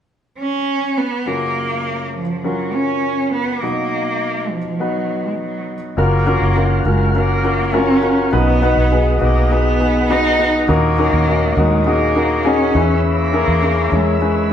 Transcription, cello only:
0.38 0.99 C#4 medium
0.97 1.28 B3 medium
1.27 2.15 A#3 medium
2.16 2.46 F3 medium
2.45 2.75 F#3 medium
2.73 3.32 C#4 medium
3.33 3.63 B3 medium
3.61 4.52 A#3 medium
4.50 4.81 F3 medium
4.80 5.26 F#3 medium
5.25 5.38 G#3 medium
5.39 5.80 F#3 medium
5.99 6.83 A#3 medium
6.88 7.14 G#3 medium
7.18 7.78 A#3 medium
7.76 8.19 C#4 medium
8.35 9.18 B3 medium
9.22 9.54 A#3 medium
9.52 10.12 B3 medium
10.11 10.54 D#4 medium
10.69 11.60 A#3 medium
11.58 11.88 G#3 medium
11.87 12.47 A#3 medium
12.46 12.90 C#4 medium
13.06 13.95 A#3 medium
13.94 14.22 G#3 medium
14.22 14.52 G#3 medium

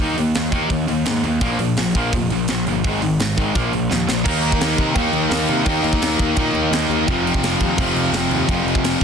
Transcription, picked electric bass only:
0.00 0.14 D#2 medium
0.17 0.32 D#2 medium
0.36 0.50 D#2 medium
0.52 0.67 D#2 medium
0.69 0.85 D#2 medium
0.88 1.03 D#2 medium
1.06 1.21 G#2 medium
1.23 1.39 D#2 medium
1.41 1.56 A#1 loud
1.59 1.74 A#1 medium
1.77 1.92 A#1 medium
1.95 2.10 A#1 medium
2.13 2.28 F1 loud
2.30 2.45 A#1 medium
2.49 2.64 A#1 loud
2.66 2.81 G1 medium
2.84 2.99 G#1 medium
3.02 3.17 G#1 medium
3.20 3.35 G#1 medium
3.38 3.53 G#1 medium
3.55 3.70 A#1 medium
3.73 3.88 A#1 medium
3.92 4.06 D#2 loud
4.08 4.23 A#1 medium
4.26 4.51 D#2 loud
4.61 4.74 D#2 medium
4.79 4.91 C3 medium
4.95 5.08 D#2 medium
5.13 5.26 D#2 medium
5.30 5.43 D#2 loud
5.49 5.62 C3 medium
5.66 5.79 D#2 loud
5.83 5.96 D#2 loud
6.01 6.14 D#2 medium
6.19 6.32 D#2 medium
6.37 6.50 A#2 medium
6.53 6.67 D#2 loud
6.71 6.84 D#2 loud
6.89 7.02 D#2 medium
7.08 7.33 F1 medium
7.41 7.55 F1 medium
7.60 7.73 D#2 medium
7.78 7.91 F1 loud
7.95 8.08 F1 medium
8.13 8.26 F1 loud
8.31 8.43 D#2 medium
8.49 8.61 F1 loud
8.65 8.78 F1 medium
8.82 8.95 F1 medium

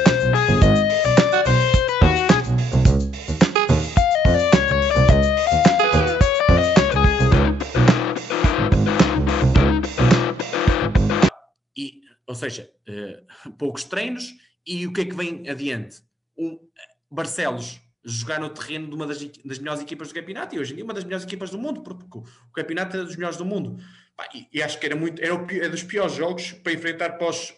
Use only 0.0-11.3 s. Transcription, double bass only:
0.06 0.11 B1 soft
0.21 0.29 B1 medium
0.49 0.57 G1 medium
0.62 0.70 G#1 loud
1.05 1.09 B1 medium
1.46 1.54 B1 medium
2.02 2.10 D#2 loud
2.31 2.35 B1 soft
2.45 2.53 B1 medium
2.73 2.81 C2 medium
2.86 2.94 C#2 loud
3.29 3.33 D#2 medium
3.69 3.77 D#2 loud
4.25 4.33 F2 medium
4.54 4.58 C#2 soft
4.68 4.76 C#2 medium
4.96 5.04 C2 medium
5.09 5.17 C#2 loud
5.52 5.56 D#2 medium
5.93 6.01 D#2 medium
6.49 6.57 F2 medium
6.77 6.82 C#2 soft
6.91 6.99 C#2 medium
7.19 7.27 C2 medium
7.33 7.41 C#2 loud
7.75 7.83 B1 medium
8.59 8.63 G#1 soft
8.72 8.80 G#1 loud
9.00 9.05 C#2 soft
9.15 9.23 C#2 medium
9.43 9.51 C2 medium
9.56 9.64 C#2 loud
9.99 10.07 B1 loud
10.82 10.87 G#1 soft
10.96 11.04 G#1 medium
11.23 11.28 C#2 soft

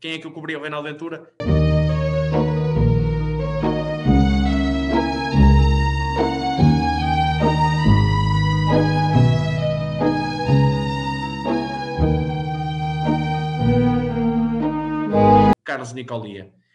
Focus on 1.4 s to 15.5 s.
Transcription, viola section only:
2.34 2.66 A#3 soft
2.34 2.66 D#4 soft
3.63 3.96 A#3 soft
3.63 3.96 D#4 soft
4.93 5.26 A#3 medium
4.93 5.26 E4 soft
6.20 6.50 A#3 medium
6.20 6.50 E4 medium
7.44 7.76 A#3 medium
7.44 7.76 D#4 medium
8.72 9.05 B3 medium
8.72 9.05 D#4 medium
10.02 10.36 B3 soft
10.02 10.37 D#4 soft
11.49 11.88 B3 soft
11.49 11.88 E4 soft
13.07 13.46 A#3 soft
13.07 13.47 D#4 soft
13.59 14.08 B3 medium
14.11 14.63 A#3 soft
14.62 15.13 D#4 soft
15.12 15.53 G#3 soft
15.12 15.53 B3 soft

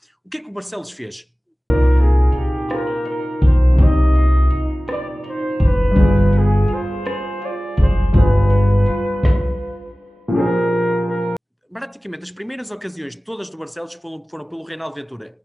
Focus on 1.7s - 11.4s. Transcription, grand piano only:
1.70 3.72 A#2 medium
1.70 3.73 C4 medium
1.70 3.75 D#4 medium
1.70 3.76 A#4 medium
1.70 3.81 D5 medium
3.74 5.90 C3 medium
3.74 5.91 C4 medium
3.79 5.93 D#4 soft
3.79 5.94 G4 medium
5.91 8.08 G3 medium
5.91 8.10 D4 medium
5.97 8.11 F4 medium
5.97 8.12 G#4 medium
6.03 8.14 D5 medium
8.13 9.23 G3 medium
8.13 9.23 D4 medium
8.13 9.24 F4 medium
8.17 9.25 G#4 medium
8.17 9.25 B4 medium
10.28 11.37 A#2 medium
10.28 11.37 F3 medium
10.28 10.39 C#4 soft
10.35 11.37 D4 medium
10.35 11.37 G4 medium
10.35 11.37 G#4 medium
10.39 11.37 C5 medium

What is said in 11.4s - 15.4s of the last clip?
Praticamente as primeiras ocasiões todas do Barcelos foram, foram pelo Reinaldo Ventura.